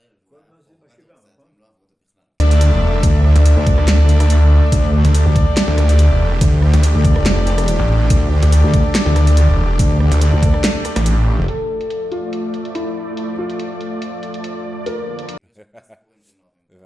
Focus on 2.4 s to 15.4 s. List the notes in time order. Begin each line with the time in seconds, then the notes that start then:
Already playing: D2 A3 D4 A4 D5 E5
2.51 closed hi-hat
2.61 closed hi-hat
2.72 E1
3.03 D2, kick, closed hi-hat
3.24 D4 A4 D5, cross-stick
3.36 D2, closed hi-hat
3.46 closed hi-hat
3.57 D2
3.67 kick, closed hi-hat
3.78 D2, cross-stick
3.88 snare, clap, closed hi-hat
4.09 closed hi-hat
4.20 cross-stick, closed hi-hat
4.30 closed hi-hat
4.72 D2 G4, kick, closed hi-hat
4.93 D4 A4 D5
5.05 D2, closed hi-hat
5.15 closed hi-hat
5.26 D2
5.36 kick, closed hi-hat
5.57 snare, clap, closed hi-hat
5.68 D2
5.78 cross-stick, closed hi-hat
5.89 closed hi-hat
5.99 closed hi-hat
6.10 E1
6.41 D2, kick, closed hi-hat
6.62 D4 A4 D5, cross-stick
6.74 D2, closed hi-hat
6.83 closed hi-hat
6.95 D2
7.05 kick, closed hi-hat
7.16 F1, cross-stick
7.26 snare, clap, closed hi-hat
7.47 closed hi-hat
7.58 E1, cross-stick, closed hi-hat
7.68 closed hi-hat
7.79 A1
8.10 D2, kick, closed hi-hat
8.31 D4 A4 D5
8.43 D2, closed hi-hat
8.52 closed hi-hat
8.64 D2
8.74 kick, closed hi-hat
8.95 snare, clap, closed hi-hat
9.06 D2
9.16 cross-stick, closed hi-hat
9.27 closed hi-hat
9.37 closed hi-hat
9.48 E1
9.79 D2, kick, closed hi-hat
10.00 D4 A4 D5, cross-stick
10.12 D2, closed hi-hat
10.22 closed hi-hat
10.33 D2
10.43 kick, closed hi-hat
10.54 cross-stick
10.64 snare, clap, closed hi-hat
10.85 cross-stick, closed hi-hat
10.96 A1, cross-stick, closed hi-hat
11.06 closed hi-hat
11.38 F1
11.48 F3 A3 A4 D5, closed hi-hat
11.81 closed hi-hat
11.90 closed hi-hat
12.12 F4, closed hi-hat
12.33 closed hi-hat
12.54 closed hi-hat
12.65 closed hi-hat
12.75 E4, closed hi-hat
13.17 closed hi-hat
13.38 F4
13.50 closed hi-hat
13.59 closed hi-hat
13.81 closed hi-hat
14.02 closed hi-hat
14.23 closed hi-hat
14.34 closed hi-hat
14.44 closed hi-hat
14.86 D3 A#3 A#4, closed hi-hat
15.19 closed hi-hat
15.29 closed hi-hat